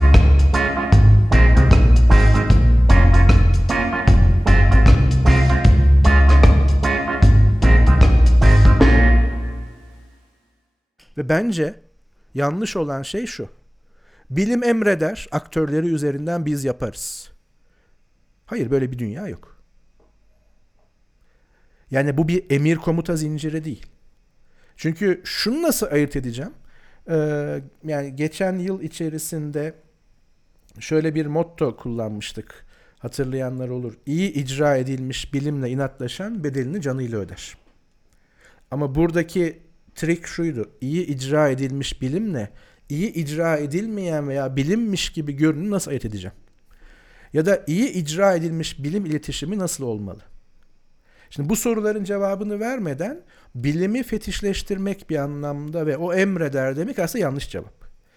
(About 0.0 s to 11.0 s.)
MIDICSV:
0, 0, Header, 1, 4, 480
1, 0, Start_track
1, 0, Key_signature, -5, "minor"
1, 0, Tempo, 787402
1, 1523, Time_signature, 4, 2, 24, 8
1, 6695, End_track
2, 0, Start_track
2, 0, Title_t, "Clean electric guitar"
2, 0, Program_c, 0, 27
2, 2, Note_on_c, 0, 56, 51
2, 36, Note_off_c, 0, 56, 0
2, 325, Note_on_c, 0, 56, 82
2, 331, Note_on_c, 0, 61, 84
2, 333, Note_on_c, 0, 65, 88
2, 404, Note_off_c, 0, 56, 0
2, 406, Note_off_c, 0, 61, 0
2, 407, Note_off_c, 0, 65, 0
2, 469, Note_on_c, 0, 65, 67
2, 474, Note_on_c, 0, 61, 61
2, 479, Note_on_c, 0, 56, 48
2, 509, Note_off_c, 0, 65, 0
2, 512, Note_off_c, 0, 61, 0
2, 514, Note_off_c, 0, 56, 0
2, 800, Note_on_c, 0, 51, 85
2, 804, Note_on_c, 0, 56, 95
2, 809, Note_on_c, 0, 60, 95
2, 881, Note_off_c, 0, 51, 0
2, 883, Note_off_c, 0, 56, 0
2, 885, Note_off_c, 0, 60, 0
2, 948, Note_on_c, 0, 60, 58
2, 954, Note_on_c, 0, 56, 51
2, 958, Note_on_c, 0, 51, 50
2, 988, Note_off_c, 0, 60, 0
2, 991, Note_off_c, 0, 56, 0
2, 993, Note_off_c, 0, 51, 0
2, 1279, Note_on_c, 0, 51, 96
2, 1284, Note_on_c, 0, 56, 91
2, 1289, Note_on_c, 0, 60, 96
2, 1360, Note_off_c, 0, 51, 0
2, 1363, Note_off_c, 0, 56, 0
2, 1365, Note_off_c, 0, 60, 0
2, 1429, Note_on_c, 0, 60, 70
2, 1434, Note_on_c, 0, 56, 64
2, 1438, Note_on_c, 0, 51, 51
2, 1468, Note_off_c, 0, 60, 0
2, 1471, Note_off_c, 0, 56, 0
2, 1473, Note_off_c, 0, 51, 0
2, 1762, Note_on_c, 0, 58, 73
2, 1767, Note_on_c, 0, 61, 93
2, 1771, Note_on_c, 0, 65, 84
2, 1841, Note_off_c, 0, 58, 0
2, 1844, Note_off_c, 0, 61, 0
2, 1846, Note_off_c, 0, 65, 0
2, 1912, Note_on_c, 0, 65, 67
2, 1921, Note_on_c, 0, 61, 61
2, 1922, Note_on_c, 0, 58, 56
2, 1950, Note_off_c, 0, 65, 0
2, 1954, Note_off_c, 0, 61, 0
2, 1955, Note_off_c, 0, 58, 0
2, 2251, Note_on_c, 0, 58, 80
2, 2254, Note_on_c, 0, 61, 84
2, 2259, Note_on_c, 0, 65, 95
2, 2325, Note_off_c, 0, 58, 0
2, 2327, Note_off_c, 0, 61, 0
2, 2330, Note_off_c, 0, 65, 0
2, 2393, Note_on_c, 0, 65, 67
2, 2397, Note_on_c, 0, 61, 57
2, 2400, Note_on_c, 0, 58, 52
2, 2430, Note_off_c, 0, 65, 0
2, 2432, Note_off_c, 0, 61, 0
2, 2434, Note_off_c, 0, 58, 0
2, 2717, Note_on_c, 0, 56, 83
2, 2721, Note_on_c, 0, 60, 88
2, 2727, Note_on_c, 0, 65, 91
2, 2799, Note_off_c, 0, 56, 0
2, 2801, Note_off_c, 0, 60, 0
2, 2803, Note_off_c, 0, 65, 0
2, 2873, Note_on_c, 0, 65, 65
2, 2875, Note_on_c, 0, 60, 55
2, 2881, Note_on_c, 0, 56, 47
2, 2910, Note_off_c, 0, 65, 0
2, 2911, Note_off_c, 0, 60, 0
2, 2914, Note_off_c, 0, 56, 0
2, 3200, Note_on_c, 0, 56, 86
2, 3208, Note_on_c, 0, 60, 89
2, 3211, Note_on_c, 0, 65, 90
2, 3280, Note_off_c, 0, 56, 0
2, 3284, Note_off_c, 0, 60, 0
2, 3286, Note_off_c, 0, 65, 0
2, 3351, Note_on_c, 0, 65, 65
2, 3355, Note_on_c, 0, 60, 61
2, 3360, Note_on_c, 0, 56, 55
2, 3389, Note_off_c, 0, 65, 0
2, 3391, Note_off_c, 0, 60, 0
2, 3394, Note_off_c, 0, 56, 0
2, 3684, Note_on_c, 0, 56, 82
2, 3689, Note_on_c, 0, 61, 78
2, 3694, Note_on_c, 0, 65, 84
2, 3763, Note_off_c, 0, 56, 0
2, 3765, Note_off_c, 0, 61, 0
2, 3767, Note_off_c, 0, 65, 0
2, 3830, Note_on_c, 0, 65, 64
2, 3836, Note_on_c, 0, 61, 64
2, 3840, Note_on_c, 0, 56, 55
2, 3869, Note_off_c, 0, 65, 0
2, 3872, Note_off_c, 0, 61, 0
2, 3874, Note_off_c, 0, 56, 0
2, 4162, Note_on_c, 0, 56, 82
2, 4168, Note_on_c, 0, 61, 81
2, 4173, Note_on_c, 0, 65, 86
2, 4242, Note_off_c, 0, 56, 0
2, 4244, Note_off_c, 0, 61, 0
2, 4247, Note_off_c, 0, 65, 0
2, 4315, Note_on_c, 0, 65, 62
2, 4322, Note_on_c, 0, 61, 60
2, 4326, Note_on_c, 0, 56, 52
2, 4351, Note_off_c, 0, 65, 0
2, 4355, Note_off_c, 0, 61, 0
2, 4357, Note_off_c, 0, 56, 0
2, 4645, Note_on_c, 0, 51, 73
2, 4652, Note_on_c, 0, 56, 81
2, 4655, Note_on_c, 0, 60, 85
2, 4723, Note_off_c, 0, 51, 0
2, 4727, Note_off_c, 0, 56, 0
2, 4728, Note_off_c, 0, 60, 0
2, 4797, Note_on_c, 0, 60, 64
2, 4801, Note_on_c, 0, 56, 55
2, 4806, Note_on_c, 0, 51, 54
2, 4833, Note_off_c, 0, 60, 0
2, 4835, Note_off_c, 0, 56, 0
2, 4837, Note_off_c, 0, 51, 0
2, 5127, Note_on_c, 0, 51, 80
2, 5131, Note_on_c, 0, 56, 86
2, 5135, Note_on_c, 0, 60, 91
2, 5205, Note_off_c, 0, 51, 0
2, 5207, Note_off_c, 0, 56, 0
2, 5208, Note_off_c, 0, 60, 0
2, 5272, Note_on_c, 0, 60, 64
2, 5279, Note_on_c, 0, 56, 57
2, 5282, Note_on_c, 0, 51, 53
2, 5311, Note_off_c, 0, 60, 0
2, 5314, Note_off_c, 0, 56, 0
2, 5316, Note_off_c, 0, 51, 0
2, 5365, Note_on_c, 0, 58, 83
2, 5370, Note_on_c, 0, 61, 79
2, 5374, Note_on_c, 0, 65, 94
2, 5532, Note_off_c, 0, 58, 0
2, 5534, Note_off_c, 0, 61, 0
2, 5536, Note_off_c, 0, 65, 0
2, 6695, End_track
3, 0, Start_track
3, 0, Title_t, "Fingered electric bass"
3, 0, Program_c, 1, 33
3, 0, Note_on_c, 1, 37, 86
3, 271, Note_off_c, 1, 37, 0
3, 568, Note_on_c, 1, 32, 102
3, 697, Note_off_c, 1, 32, 0
3, 810, Note_on_c, 1, 34, 93
3, 938, Note_off_c, 1, 34, 0
3, 959, Note_on_c, 1, 36, 82
3, 1037, Note_off_c, 1, 36, 0
3, 1047, Note_on_c, 1, 34, 93
3, 1257, Note_off_c, 1, 34, 0
3, 1289, Note_on_c, 1, 32, 92
3, 1417, Note_off_c, 1, 32, 0
3, 1529, Note_on_c, 1, 34, 94
3, 1738, Note_off_c, 1, 34, 0
3, 1770, Note_on_c, 1, 29, 94
3, 2190, Note_off_c, 1, 29, 0
3, 2486, Note_on_c, 1, 29, 104
3, 2615, Note_off_c, 1, 29, 0
3, 2730, Note_on_c, 1, 30, 90
3, 2857, Note_off_c, 1, 30, 0
3, 2880, Note_on_c, 1, 32, 88
3, 2957, Note_off_c, 1, 32, 0
3, 2966, Note_on_c, 1, 36, 92
3, 3176, Note_off_c, 1, 36, 0
3, 3213, Note_on_c, 1, 36, 83
3, 3339, Note_off_c, 1, 36, 0
3, 3447, Note_on_c, 1, 37, 94
3, 3657, Note_off_c, 1, 37, 0
3, 3692, Note_on_c, 1, 37, 87
3, 4111, Note_off_c, 1, 37, 0
3, 4409, Note_on_c, 1, 32, 101
3, 4537, Note_off_c, 1, 32, 0
3, 4651, Note_on_c, 1, 34, 99
3, 4779, Note_off_c, 1, 34, 0
3, 4800, Note_on_c, 1, 36, 80
3, 4877, Note_off_c, 1, 36, 0
3, 4887, Note_on_c, 1, 34, 87
3, 5098, Note_off_c, 1, 34, 0
3, 5134, Note_on_c, 1, 32, 85
3, 5261, Note_off_c, 1, 32, 0
3, 5374, Note_on_c, 1, 34, 89
3, 5593, Note_off_c, 1, 34, 0
3, 6695, End_track
4, 0, Start_track
4, 0, Title_t, "Drums"
4, 87, Note_on_c, 9, 37, 104
4, 88, Note_on_c, 9, 36, 116
4, 90, Note_on_c, 9, 42, 84
4, 148, Note_off_c, 9, 37, 0
4, 149, Note_off_c, 9, 36, 0
4, 151, Note_off_c, 9, 42, 0
4, 240, Note_on_c, 9, 42, 50
4, 301, Note_off_c, 9, 42, 0
4, 329, Note_on_c, 9, 42, 68
4, 390, Note_off_c, 9, 42, 0
4, 564, Note_on_c, 9, 36, 115
4, 565, Note_on_c, 9, 42, 105
4, 625, Note_off_c, 9, 36, 0
4, 626, Note_off_c, 9, 42, 0
4, 807, Note_on_c, 9, 42, 80
4, 868, Note_off_c, 9, 42, 0
4, 956, Note_on_c, 9, 42, 48
4, 1017, Note_off_c, 9, 42, 0
4, 1044, Note_on_c, 9, 36, 108
4, 1048, Note_on_c, 9, 42, 80
4, 1055, Note_on_c, 9, 37, 105
4, 1105, Note_off_c, 9, 36, 0
4, 1109, Note_off_c, 9, 42, 0
4, 1116, Note_off_c, 9, 37, 0
4, 1196, Note_on_c, 9, 42, 61
4, 1257, Note_off_c, 9, 42, 0
4, 1289, Note_on_c, 9, 46, 66
4, 1350, Note_off_c, 9, 46, 0
4, 1435, Note_on_c, 9, 42, 50
4, 1496, Note_off_c, 9, 42, 0
4, 1526, Note_on_c, 9, 36, 118
4, 1527, Note_on_c, 9, 42, 82
4, 1587, Note_off_c, 9, 36, 0
4, 1588, Note_off_c, 9, 42, 0
4, 1766, Note_on_c, 9, 42, 80
4, 1827, Note_off_c, 9, 42, 0
4, 1914, Note_on_c, 9, 42, 50
4, 1974, Note_off_c, 9, 42, 0
4, 2007, Note_on_c, 9, 36, 112
4, 2007, Note_on_c, 9, 37, 113
4, 2010, Note_on_c, 9, 42, 84
4, 2068, Note_off_c, 9, 36, 0
4, 2068, Note_off_c, 9, 37, 0
4, 2071, Note_off_c, 9, 42, 0
4, 2156, Note_on_c, 9, 42, 49
4, 2217, Note_off_c, 9, 42, 0
4, 2248, Note_on_c, 9, 42, 68
4, 2309, Note_off_c, 9, 42, 0
4, 2484, Note_on_c, 9, 36, 112
4, 2485, Note_on_c, 9, 42, 98
4, 2545, Note_off_c, 9, 36, 0
4, 2546, Note_off_c, 9, 42, 0
4, 2725, Note_on_c, 9, 42, 80
4, 2786, Note_off_c, 9, 42, 0
4, 2876, Note_on_c, 9, 42, 49
4, 2937, Note_off_c, 9, 42, 0
4, 2963, Note_on_c, 9, 36, 112
4, 2968, Note_on_c, 9, 42, 87
4, 2975, Note_on_c, 9, 37, 102
4, 3024, Note_off_c, 9, 36, 0
4, 3029, Note_off_c, 9, 42, 0
4, 3036, Note_off_c, 9, 37, 0
4, 3115, Note_on_c, 9, 42, 56
4, 3176, Note_off_c, 9, 42, 0
4, 3206, Note_on_c, 9, 46, 64
4, 3266, Note_off_c, 9, 46, 0
4, 3349, Note_on_c, 9, 42, 49
4, 3410, Note_off_c, 9, 42, 0
4, 3441, Note_on_c, 9, 42, 82
4, 3444, Note_on_c, 9, 36, 113
4, 3502, Note_off_c, 9, 42, 0
4, 3505, Note_off_c, 9, 36, 0
4, 3684, Note_on_c, 9, 42, 72
4, 3745, Note_off_c, 9, 42, 0
4, 3834, Note_on_c, 9, 42, 51
4, 3842, Note_on_c, 9, 37, 58
4, 3895, Note_off_c, 9, 42, 0
4, 3903, Note_off_c, 9, 37, 0
4, 3922, Note_on_c, 9, 37, 116
4, 3925, Note_on_c, 9, 36, 120
4, 3925, Note_on_c, 9, 42, 83
4, 3983, Note_off_c, 9, 37, 0
4, 3986, Note_off_c, 9, 36, 0
4, 3986, Note_off_c, 9, 42, 0
4, 4074, Note_on_c, 9, 42, 49
4, 4135, Note_off_c, 9, 42, 0
4, 4165, Note_on_c, 9, 42, 67
4, 4226, Note_off_c, 9, 42, 0
4, 4404, Note_on_c, 9, 36, 110
4, 4405, Note_on_c, 9, 42, 99
4, 4465, Note_off_c, 9, 36, 0
4, 4466, Note_off_c, 9, 42, 0
4, 4646, Note_on_c, 9, 42, 78
4, 4707, Note_off_c, 9, 42, 0
4, 4794, Note_on_c, 9, 42, 48
4, 4855, Note_off_c, 9, 42, 0
4, 4884, Note_on_c, 9, 36, 106
4, 4886, Note_on_c, 9, 42, 84
4, 4893, Note_on_c, 9, 37, 100
4, 4945, Note_off_c, 9, 36, 0
4, 4947, Note_off_c, 9, 42, 0
4, 4954, Note_off_c, 9, 37, 0
4, 5036, Note_on_c, 9, 42, 59
4, 5097, Note_off_c, 9, 42, 0
4, 5130, Note_on_c, 9, 46, 63
4, 5191, Note_off_c, 9, 46, 0
4, 5274, Note_on_c, 9, 36, 87
4, 5275, Note_on_c, 9, 42, 46
4, 5335, Note_off_c, 9, 36, 0
4, 5335, Note_off_c, 9, 42, 0
4, 5370, Note_on_c, 9, 38, 99
4, 5431, Note_off_c, 9, 38, 0
4, 6695, End_track
0, 0, End_of_file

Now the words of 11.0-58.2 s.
ve bence yanlış olan şey şu. Bilim emreder, aktörleri üzerinden biz yaparız. Hayır böyle bir dünya yok. Yani bu bir emir komuta zinciri değil. Çünkü şunu nasıl ayırt edeceğim? Ee, yani geçen yıl içerisinde şöyle bir motto kullanmıştık. Hatırlayanlar olur. İyi icra edilmiş bilimle inatlaşan bedelini canıyla öder. Ama buradaki trik şuydu. İyi icra edilmiş bilimle iyi icra edilmeyen veya bilinmiş gibi görünümü nasıl ayırt edeceğim? Ya da iyi icra edilmiş bilim iletişimi nasıl olmalı? Şimdi bu soruların cevabını vermeden bilimi fetişleştirmek bir anlamda ve o emreder demek aslında yanlış cevap.